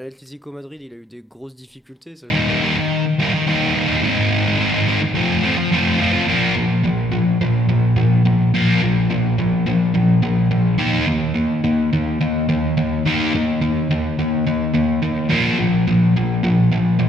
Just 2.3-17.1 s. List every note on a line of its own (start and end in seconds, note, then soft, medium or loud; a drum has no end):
2.33 2.61 D#3 loud
2.33 2.49 G3 medium
2.33 2.48 A#3 medium
2.33 2.47 D#4 medium
2.48 2.62 G3 medium
2.48 2.63 A#3 medium
2.48 2.63 D#4 medium
2.62 3.04 D#3 medium
2.62 2.77 G3 medium
2.62 2.77 A#3 medium
2.62 2.77 D#4 medium
2.78 muted distorted electric guitar stroke medium
3.19 3.45 D#3 medium
3.19 3.33 G3 medium
3.19 3.33 A#3 medium
3.19 3.32 D#4 medium
3.34 muted distorted electric guitar stroke soft
3.46 3.73 D#3 loud
3.46 3.74 G3 medium
3.46 3.75 A#3 loud
3.46 3.75 D#4 loud
3.74 4.01 D#3 medium
3.74 3.89 G3 medium
3.74 3.88 A#3 medium
3.74 3.87 D#4 medium
3.88 4.02 G3 medium
3.88 4.01 A#3 medium
3.88 4.00 D#4 medium
4.02 4.56 G#2 medium
4.02 4.58 D#3 medium
4.02 4.46 G#3 loud
4.02 4.45 C4 medium
4.02 4.44 D#4 medium
4.45 4.58 G#3 medium
4.45 4.59 C4 medium
4.45 4.59 D#4 medium
4.58 5.00 G#2 medium
4.58 4.86 D#3 medium
4.58 4.73 G#3 loud
4.58 4.72 C4 loud
4.58 4.71 D#4 loud
4.72 4.86 G#3 medium
4.72 4.86 C4 medium
4.72 4.88 D#4 medium
4.87 5.01 D#3 medium
4.87 5.01 G#3 medium
4.87 5.01 C4 medium
4.87 5.00 D#4 medium
5.01 muted distorted electric guitar stroke soft
5.14 5.41 F3 medium
5.14 5.43 A3 medium
5.14 5.43 C4 medium
5.14 5.44 F4 medium
5.43 5.70 F3 medium
5.43 5.57 A3 medium
5.43 5.57 C4 medium
5.43 5.56 F4 medium
5.58 muted distorted electric guitar stroke soft
5.71 5.98 F3 loud
5.71 5.98 A3 loud
5.71 6.00 C4 medium
5.71 6.00 F4 medium
5.99 6.25 F3 medium
5.99 6.14 A3 medium
5.99 6.13 C4 medium
5.99 6.12 F4 medium
6.13 6.26 A3 medium
6.13 6.26 C4 medium
6.13 6.25 F4 medium
6.28 6.54 A#2 medium
6.28 6.54 F3 medium
6.28 6.55 A#3 medium
6.57 6.81 A#2 medium
6.57 6.81 F3 medium
6.84 7.09 A#2 medium
6.84 7.09 F3 medium
7.12 7.37 A#2 medium
7.12 7.37 F3 medium
7.41 7.66 A#2 medium
7.41 7.66 F3 medium
7.69 7.94 A#2 medium
7.69 7.94 F3 medium
7.96 8.22 A#2 medium
7.96 8.22 F3 medium
8.25 8.50 A#2 medium
8.25 8.51 F3 medium
8.54 8.80 A#2 medium
8.54 8.80 F3 medium
8.54 8.80 A#3 medium
8.82 9.07 A#2 medium
8.82 9.07 F3 medium
9.10 9.35 A#2 medium
9.10 9.35 F3 medium
9.38 9.63 A#2 medium
9.38 9.63 F3 medium
9.66 9.91 A#2 medium
9.66 9.91 F3 medium
9.94 10.19 A#2 medium
9.94 10.20 F3 medium
10.22 10.48 A#2 medium
10.22 10.48 F3 medium
10.51 10.76 A#2 medium
10.51 10.76 F3 medium
10.78 11.05 D#3 medium
10.78 11.05 A#3 medium
10.78 11.05 D#4 medium
11.07 11.32 D#3 medium
11.07 11.32 A#3 medium
11.34 11.60 D#3 medium
11.34 11.61 A#3 medium
11.64 11.89 D#3 medium
11.64 11.89 A#3 medium
11.93 12.18 D#3 medium
11.93 12.18 A#3 medium
12.21 12.46 D#3 medium
12.21 12.46 A#3 medium
12.49 12.74 D#3 medium
12.49 12.74 A#3 medium
12.77 13.02 D#3 medium
12.77 13.02 A#3 medium
13.06 13.32 D#3 medium
13.06 13.32 A#3 medium
13.06 13.32 D#4 medium
13.34 13.59 D#3 medium
13.34 13.59 A#3 medium
13.61 13.87 D#3 medium
13.61 13.87 A#3 medium
13.91 14.15 D#3 medium
13.91 14.15 A#3 medium
14.19 14.44 D#3 medium
14.19 14.44 A#3 medium
14.47 14.72 D#3 medium
14.47 14.72 A#3 medium
14.74 14.99 D#3 medium
14.74 15.00 A#3 medium
15.03 15.28 D#3 medium
15.03 15.28 A#3 medium
15.29 15.56 A#2 medium
15.29 15.57 F3 medium
15.29 15.57 A#3 medium
15.58 15.84 A#2 medium
15.58 15.84 F3 medium
15.87 16.12 A#2 medium
15.87 16.13 F3 medium
16.16 16.41 A#2 medium
16.16 16.41 F3 medium
16.43 16.69 A#2 medium
16.43 16.69 F3 medium
16.72 16.97 A#2 medium
16.72 16.97 F3 medium
16.99 17.08 A#2 medium
16.99 17.08 F3 medium